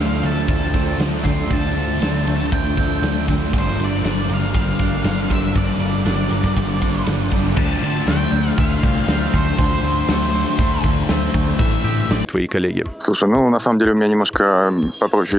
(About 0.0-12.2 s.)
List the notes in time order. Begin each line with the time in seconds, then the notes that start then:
Already playing: D3 F3 A3 F5
0.00 D2 F3 A3 C4 D4
0.22 D2 A3 D4 A5, ride, tambourine
0.35 tambourine
0.48 D2 F3 A5, kick, ride, tambourine
0.62 tambourine
0.73 F3 A3 C4 D4, kick, ride, tambourine
0.98 D2 D3 F3 A3, snare, ride, tambourine
1.02 D4
1.24 D2 A3 C4 D4 C6, kick, ride, tambourine
1.30 F3
1.37 tambourine
1.50 D2 D3 F3 A3 D4 A5, kick, ride
1.54 D4
1.63 tambourine
1.75 D2 F3 A3 D4, ride, tambourine
1.79 A3
2.00 D2 D3 F3 A3 C4 D4, snare, ride, tambourine
2.05 D4
2.25 D2 A3 D4, ride, tambourine
2.40 tambourine
2.52 D2 F3 G5, kick, ride
2.65 tambourine
2.77 A3 C4 D4, kick, ride, tambourine
2.82 F3
3.02 D2 D3 F3 A3 D4, snare, ride, tambourine
3.28 D2 F3 A3 C4 D4, kick, ride, tambourine
3.41 tambourine
3.52 G1 G2 D3 F3 G3 A#3 D4, kick, ride
3.58 C5
3.67 snare, tambourine
3.78 G1 D3 F3 G3 A#3 D4, ride, tambourine
3.82 G3 D5
4.02 G1 G2 D3 G3 D4, snare, ride, tambourine
4.07 G3 A#3 D4
4.18 tambourine
4.28 G1 D3 G3 A#3, ride, tambourine
4.34 F5
4.43 tambourine
4.54 G1 F3, kick, ride
4.60 F5
4.69 tambourine
4.79 A#3 D4, kick, ride, tambourine
4.83 G3
5.04 G1 G2 D3 F3 G3, snare, ride, tambourine
5.08 G3 A#3 D4
5.29 G1 D3 G3 D4, kick, ride, tambourine
5.33 G3 A#3 E5
5.54 G1 G2 D3 F3 G3 D5, kick, ride, tambourine
5.59 D3 G3 A#3 D4
5.69 tambourine
5.78 G1 D3 F3 G3, ride, tambourine
5.83 G3 A#3 D4
5.94 tambourine
6.04 G1 G2 D3 G3 D4, snare, ride, tambourine
6.08 G3 A#3 D4
6.20 tambourine
6.29 G1 D3 G3 A#3, ride, tambourine
6.44 kick, snare, tambourine
6.56 G1 F3, kick, ride
6.69 tambourine
6.82 G3 A#3 D4, kick, ride, tambourine
6.95 tambourine
7.06 G1 G2 D3 F3 G3 A#3 D4, snare, ride, tambourine
7.19 tambourine
7.31 G1 D3 G3 D4, kick, ride, tambourine
7.35 G3 A#3
7.44 tambourine
7.56 D2 D3 F3 A3 A5, kick, crash
7.60 D4
7.82 D3 C4 A5, open hi-hat
8.07 D2 D3 A3 D4 G5, snare, open hi-hat
8.32 D2 C4, open hi-hat
8.50 F5
8.57 D2 D3 A3 D4 F5, kick, open hi-hat
8.82 C2 F3 A3 D4, kick, open hi-hat
9.06 D2 D3 A3 C4 D4, snare, open hi-hat
9.34 D2 A3 C5, kick, open hi-hat
9.58 D2 D3 F3 A3 D4, kick, open hi-hat
9.72 snare
9.83 D2 C4, open hi-hat
10.08 D2 D3 A3, snare, open hi-hat
10.12 D4
10.34 C4, open hi-hat
10.47 snare
10.58 D2 D3 A3, kick, open hi-hat
10.62 D4
10.83 D2 F3 D4, kick, open hi-hat
10.87 A3
11.08 D2 D3 A3 C4 D4, snare, open hi-hat
11.34 D2 A3, kick, open hi-hat
11.59 A1 A2 E3 A3 E5, kick, open hi-hat
11.84 A2 G4, open hi-hat
12.08 A1 A2 E3 A3 C4 D5, snare, open hi-hat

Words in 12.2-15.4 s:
твои коллеги? Слушай, ну, на самом деле у меня немножко попроще